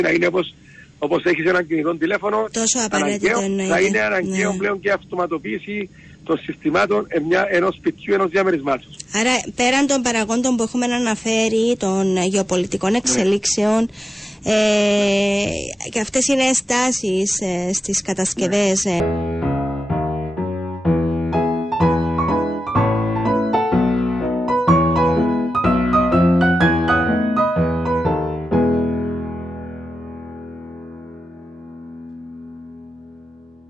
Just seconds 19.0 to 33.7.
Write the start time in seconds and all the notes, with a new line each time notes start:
Already playing: E2 G#4 E5
19.42 C#2 C#3
19.90 D#2 D#3
20.37 F#2 F#3
20.85 E2 E3
21.32 E3 B3 E4 G#4 E5 G#5
21.72 A5
21.80 E2 E3 B4 G#5 B5
22.18 C#6
22.28 G#3 D4 E4 B4 G#5 B5
22.67 D6
22.75 A1 A2 C#5 A5 C#6
23.16 A5
23.25 A3 C#4 E4 B4 B5
23.53 A4 F#5 A5
23.72 B1 B2
24.20 F#3 B3 D#4
24.48 B4 B5
24.67 E2 E3 C#5 C#6
24.96 B4 G#5 B5
25.16 G#3 B3 E4
25.55 D#6
25.64 B1 B2 E5 E6
25.93 D#5 D#6
26.11 F2 F3 E5 E6
26.41 F#5 F#6
26.60 E2 E3 G#5 G#6
26.88 F#5 D#6 F#6
27.08 A3 B3 D#4
27.37 D#5 B5 D#6
27.56 E2 E3
27.85 B4 B5
28.04 D#2 D#3 A4 A5
28.51 E2 B2 G#3 B3 E4 G#4 G#5